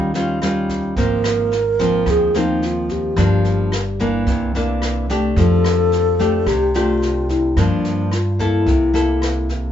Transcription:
0.00 0.93 D#2 medium
0.00 0.95 D#3 medium
0.00 0.10 G3 medium
0.00 0.11 C#4 medium
0.00 0.11 F4 medium
0.14 0.38 G3 medium
0.14 0.38 C#4 soft
0.14 0.38 F4 medium
0.14 snare soft
0.42 0.95 G3 soft
0.42 0.95 C#4 soft
0.42 0.95 F4 medium
0.42 cross-stick medium
0.42 snare soft
0.69 kick soft
0.69 snare soft
0.96 2.03 G#1 loud
0.96 2.04 G#2 medium
0.96 1.52 F3 medium
0.96 1.52 A#3 medium
0.96 1.52 C4 medium
0.96 2.12 A#4 loud
0.96 kick medium
0.96 snare soft
1.24 cross-stick medium
1.24 snare soft
1.52 snare soft
1.79 2.30 F3 medium
1.79 2.30 A#3 medium
1.79 2.30 C4 medium
1.79 kick soft
1.79 snare soft
2.06 3.13 D#2 medium
2.06 3.14 D#3 soft
2.06 kick medium
2.06 cross-stick medium
2.06 snare soft
2.10 2.39 G#4 medium
2.34 3.13 F3 soft
2.34 3.13 A#3 medium
2.34 3.13 C4 medium
2.34 2.67 D#4 medium
2.34 snare soft
2.62 2.93 F4 medium
2.62 snare soft
2.89 4.00 G4 medium
2.89 kick soft
2.89 snare soft
3.16 4.23 G1 loud
3.16 4.24 G2 medium
3.16 3.72 F3 medium
3.16 3.72 A#3 medium
3.16 3.72 D4 medium
3.16 kick medium
3.16 cross-stick medium
3.16 snare soft
3.45 snare soft
3.72 cross-stick medium
3.72 snare soft
3.99 4.50 E3 medium
3.99 4.51 A#3 medium
3.99 4.51 D4 medium
3.99 kick soft
3.99 snare soft
4.27 5.33 C2 medium
4.27 5.34 C3 medium
4.27 kick medium
4.27 snare soft
4.55 5.05 E3 soft
4.55 5.06 A#3 medium
4.55 5.06 D4 medium
4.55 snare soft
4.82 cross-stick soft
4.82 snare soft
5.09 6.15 A3 medium
5.09 6.15 D4 medium
5.09 6.16 G4 medium
5.09 kick soft
5.09 snare soft
5.36 6.43 F2 loud
5.36 6.45 F3 medium
5.36 6.49 A4 loud
5.36 kick medium
5.36 snare soft
5.64 cross-stick medium
5.64 snare soft
5.92 snare soft
6.19 6.70 A3 medium
6.19 6.70 D4 medium
6.19 6.71 G4 medium
6.19 kick soft
6.19 snare soft
6.46 7.53 C2 medium
6.46 7.54 C3 medium
6.46 6.77 G4 loud
6.46 kick medium
6.46 cross-stick medium
6.46 snare soft
6.74 7.53 A3 medium
6.74 7.53 D4 medium
6.74 7.32 F4 medium
6.74 7.53 G4 medium
6.74 snare soft
7.02 snare soft
7.29 7.60 E4 medium
7.29 kick soft
7.29 snare soft
7.57 8.63 G2 loud
7.57 8.64 G2 medium
7.57 8.12 F3 medium
7.57 8.12 A#3 medium
7.57 8.15 D4 medium
7.57 8.12 D4 medium
7.57 kick medium
7.57 cross-stick medium
7.57 snare soft
7.85 snare soft
8.12 8.42 F4 medium
8.12 cross-stick medium
8.12 snare soft
8.39 8.90 A#3 medium
8.39 8.90 E4 medium
8.39 9.50 E4 medium
8.39 8.90 A4 medium
8.39 kick soft
8.39 snare soft
8.66 9.71 C2 medium
8.66 9.71 C3 medium
8.66 kick medium
8.66 snare soft
8.93 9.71 A#3 medium
8.93 9.71 E4 medium
8.93 9.71 A4 medium
8.93 snare soft
9.22 cross-stick medium
9.22 snare soft
9.49 kick soft
9.49 snare soft

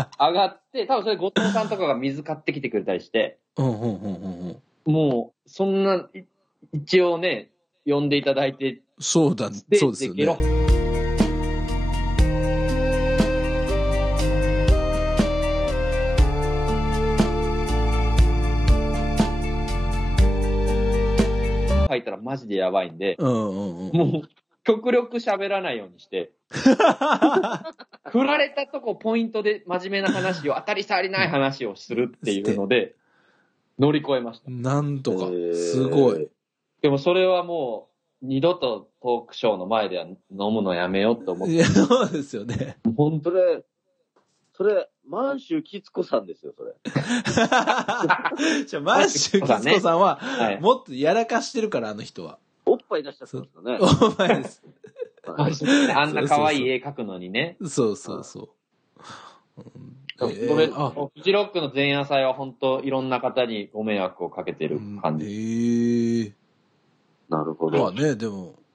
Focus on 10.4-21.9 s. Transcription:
10.40 10.64 A#1 loud
10.40 12.14 D#3 medium
10.40 12.18 D#3 medium
10.40 10.64 A#3 medium
10.40 10.68 A#3 medium
10.40 12.15 A#3 medium
10.40 11.18 D#4 medium
10.40 10.66 F4 medium
10.40 11.42 A#4 medium
10.40 11.66 A#4 medium
10.40 12.15 F5 medium
10.40 16.15 A#5 medium
10.40 shaker medium
10.44 10.94 D#4 medium
10.68 11.64 D#1 medium
10.68 11.18 A#3 medium
10.68 12.14 F4 soft
10.68 kick medium
10.68 closed hi-hat medium
10.68 shaker soft
10.94 12.43 D#4 medium
10.94 shaker soft
11.18 11.67 A#3 medium
11.18 12.15 D#4 medium
11.18 snare loud
11.18 closed hi-hat medium
11.18 shaker medium
11.43 11.92 A#4 medium
11.43 shaker soft
11.68 12.15 F1 loud
11.68 12.29 A#3 medium
11.68 closed hi-hat medium
11.93 12.28 A#4 medium
11.93 closed hi-hat soft
11.93 shaker soft
12.18 13.65 D#1 loud
12.18 16.14 D#3 medium
12.18 14.17 D#3 medium
12.18 16.14 C5 medium
12.18 13.72 C5 loud
12.18 14.16 G5 medium
12.18 kick medium
12.18 closed hi-hat medium
12.18 shaker medium
12.43 12.92 D#4 medium
12.43 shaker soft
12.68 14.64 C4 medium
12.68 13.17 C4 medium
12.68 closed hi-hat medium
12.68 shaker soft
12.92 14.42 D#4 medium
12.92 shaker soft
13.17 13.67 C4 medium
13.17 14.17 D#4 medium
13.17 snare medium
13.17 closed hi-hat medium
13.17 shaker medium
13.44 13.92 G4 medium
13.44 shaker soft
13.67 14.65 G1 medium
13.67 14.66 C4 medium
13.67 14.67 G4 medium
13.67 14.13 D5 medium
13.67 closed hi-hat medium
13.67 shaker medium
13.92 15.41 G4 medium
13.92 shaker soft
14.13 14.23 D5 medium
14.17 16.17 D#3 medium
14.17 15.17 D#4 medium
14.17 20.14 F5 medium
14.17 closed hi-hat loud
14.17 shaker medium
14.22 14.73 C5 loud
14.42 14.91 D#4 medium
14.42 shaker soft
14.67 15.64 D#1 medium
14.67 15.17 C4 medium
14.67 16.14 G4 medium
14.67 kick medium
14.67 closed hi-hat medium
14.67 shaker soft
14.72 15.23 D#5 loud
14.92 16.28 D#4 medium
14.92 snare soft
14.92 shaker soft
15.17 15.66 C4 medium
15.17 16.15 D#4 medium
15.17 snare loud
15.17 closed hi-hat medium
15.17 shaker medium
15.22 15.73 D5 loud
15.42 15.91 G4 medium
15.42 shaker medium
15.67 16.15 D#1 loud
15.67 16.28 C4 medium
15.67 closed hi-hat medium
15.72 16.20 C5 medium
15.92 16.28 G4 medium
15.92 closed hi-hat soft
15.92 shaker soft
16.18 17.65 D1 loud
16.18 18.18 D3 medium
16.18 17.67 D3 medium
16.18 19.16 A4 medium
16.18 21.87 A5 medium
16.18 20.14 D6 medium
16.18 kick medium
16.18 closed hi-hat medium
16.18 shaker medium
16.42 16.91 F4 medium
16.42 shaker soft
16.67 18.64 A3 medium
16.67 17.18 D4 medium
16.67 closed hi-hat medium
16.67 shaker soft
16.92 18.43 F4 medium
16.92 closed hi-hat medium
16.92 shaker medium
17.18 17.68 D4 medium
17.18 18.17 F4 medium
17.18 snare medium
17.18 closed hi-hat medium
17.18 shaker medium
17.42 17.93 A4 medium
17.42 shaker soft
17.67 18.70 A1 medium
17.67 19.65 D3 medium
17.67 18.68 D4 medium
17.67 closed hi-hat medium
17.67 shaker medium
17.92 19.43 A4 medium
17.92 shaker soft
18.17 21.68 D3 medium
18.17 19.17 F4 soft
18.17 kick medium
18.17 closed hi-hat loud
18.17 shaker medium
18.43 18.93 F4 medium
18.43 shaker soft
18.67 19.64 D1 loud
18.67 20.15 A3 medium
18.67 19.18 D4 medium
18.67 18.92 D5 medium
18.67 kick medium
18.67 closed hi-hat medium
18.67 shaker soft
18.94 20.29 F4 medium
18.94 19.17 F5 medium
18.94 snare soft
18.94 shaker soft
19.17 19.68 D4 medium
19.17 20.16 F4 soft
19.17 20.15 A5 medium
19.17 snare medium
19.17 closed hi-hat medium
19.17 shaker medium
19.42 19.93 A4 medium
19.42 shaker soft
19.68 20.15 F1 loud
19.68 20.69 D4 medium
19.68 closed hi-hat medium
19.68 shaker soft
19.92 20.47 A4 medium
19.92 closed hi-hat soft
19.92 shaker soft
20.17 21.70 G1 medium
20.17 21.87 G2 medium
20.17 21.67 G3 medium
20.17 21.87 G5 medium
20.17 kick loud
20.17 closed hi-hat medium
20.17 shaker medium
20.22 21.66 A#4 medium
20.42 20.93 G4 soft
20.42 shaker soft
20.67 21.18 A#3 medium
20.67 21.87 D4 medium
20.67 closed hi-hat medium
20.67 shaker soft
20.92 21.87 G4 medium
20.92 shaker medium
21.18 21.68 A#3 medium
21.18 21.87 G4 medium
21.18 snare loud
21.18 closed hi-hat medium
21.18 shaker medium
21.44 21.87 A4 medium
21.44 shaker soft
21.67 21.87 D2 medium
21.67 21.87 G3 medium
21.67 21.87 A#3 medium
21.67 21.87 D5 medium
21.67 closed hi-hat medium
21.67 shaker medium

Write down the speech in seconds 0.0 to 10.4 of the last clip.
上がって、多分それ後藤さんとかが水買ってきてくれたりして、うんうんうんうんうん。もう、そんな、い一応ね、呼んでいただいて、そうだ、そうですよージでゲロね。